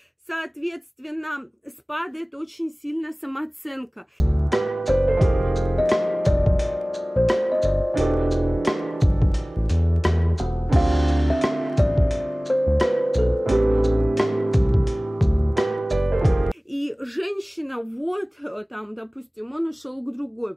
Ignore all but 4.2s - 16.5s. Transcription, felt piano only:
Already playing: A2 E3 C4 D4 G4 B4
4.52 G4 B4
4.88 B4 D5
5.08 A4 C5
5.17 F3 D#4 G4
5.22 G#4 A#4
7.94 E3 D4 F#4
7.99 G4 A4
10.69 D3 C4
10.73 F4 G4 D5
13.46 A2 E3 C4
13.50 D4 G4 B4
15.56 G4 B4
15.91 B4 D5
16.12 A4 C5
16.21 D#3 F3 G4
16.26 G#4 A#4

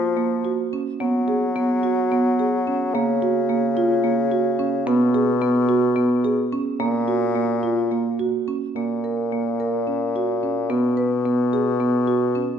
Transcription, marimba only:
0.17 A#3
0.45 F#4
0.73 C#4
1.00 B3
1.28 G#4
1.56 B3
1.83 F#4
2.12 B3
2.39 G#4
2.67 C#4
2.95 A#3
3.22 F#4
3.49 A#3
3.77 F4
4.04 A#3
4.32 F#4
4.59 C#4
4.87 B3
5.14 G#4
5.42 B3
5.69 F#4
5.96 B3
6.24 G#4
6.53 C#4
6.80 A#3
7.08 F#4
7.35 A#3
7.63 F4
7.91 A#3
8.19 F#4
8.48 C#4
8.76 A#3
9.04 A#4
9.32 A#3
9.60 A#4
9.87 C#4
10.16 F#4
10.43 C#4
10.70 B3
10.97 B4
11.25 B3
11.53 G#4
11.80 B3
12.07 F#4
12.35 C#4

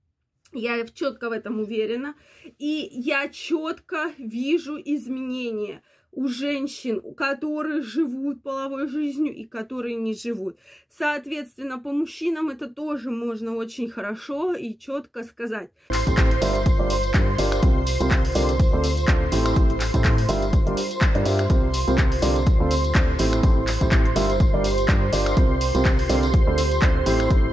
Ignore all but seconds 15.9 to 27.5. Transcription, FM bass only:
Already playing: A1
16.07 A1
16.42 G1
16.80 G1
17.14 G2
17.38 G1
17.63 C2
18.01 C2
18.35 C2
18.73 D2
19.08 D2
19.32 A1
19.56 A1
19.94 A2
20.29 G1
20.67 G1
21.15 G2
21.26 G2
21.50 C2
21.88 C2
22.22 C2
22.60 D2
22.95 D2
23.19 A1
23.43 A1
23.81 A1
24.16 G1
24.54 G1
24.89 G2
25.13 G1
25.37 C2
25.75 C2
26.09 C2
26.47 D2
26.82 D2
27.06 A1
27.30 A1

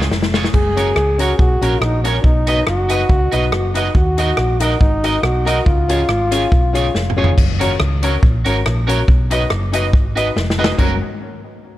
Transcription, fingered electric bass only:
0.11 F1
0.54 F#1
0.96 C#2
1.39 B1
1.61 A#1
1.81 A#1
2.24 B1
2.67 F#1
3.09 C#2
3.33 B1
3.52 F#1
3.95 D#2
4.38 A#1
4.81 G#1
5.23 B1
5.66 C#2
6.08 G#1
6.52 B1
6.94 F1
7.38 F#1
7.80 C#2
8.23 A#1
8.46 G#1
8.66 A#1
9.08 B1
9.51 F#1
9.93 G#1
10.36 F1
10.79 F#1

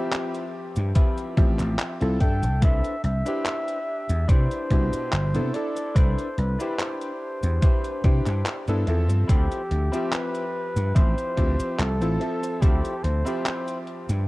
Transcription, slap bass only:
0.77 G2
1.37 A1
1.60 A1
2.01 C2
2.20 G2
2.43 C2
2.62 C2
3.04 C2
4.09 E2
4.29 C3
4.70 C2
4.93 muted slap bass stroke
5.13 G1
5.35 C3
5.96 C2
6.38 C2
7.43 E2
8.04 C3
8.26 G2
8.68 G2
8.87 E2
9.10 G2
9.29 D2
9.71 D2
10.76 G2
10.96 A1
11.37 D2
11.59 muted slap bass stroke
11.79 C2
12.01 A1
12.62 D2
13.04 D2
14.09 G2

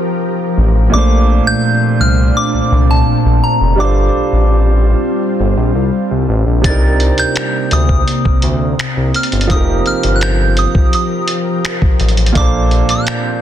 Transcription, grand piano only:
Already playing: F3 C4 D#4 G4 A#4
0.90 A#2 A#3
0.94 A3 D4 C5
3.76 G3 D4
3.80 F4 A4 C5
6.62 C3 C4 D4
6.67 D#4 A#4
9.47 F3 C4
9.51 D#4 G4 A#4
12.32 A#2 A#3
12.36 D4 A4
12.40 C5

